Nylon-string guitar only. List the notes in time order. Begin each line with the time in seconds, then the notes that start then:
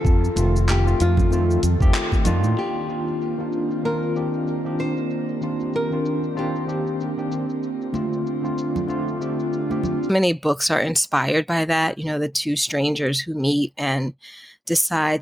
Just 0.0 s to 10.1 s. Already playing: A4
0.43 G4
0.71 G4
1.01 F4
2.59 G4
3.85 A#4
4.80 C5
5.76 A#4
6.39 G4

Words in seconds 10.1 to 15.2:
many books are inspired by that. You know, the two strangers who meet and decide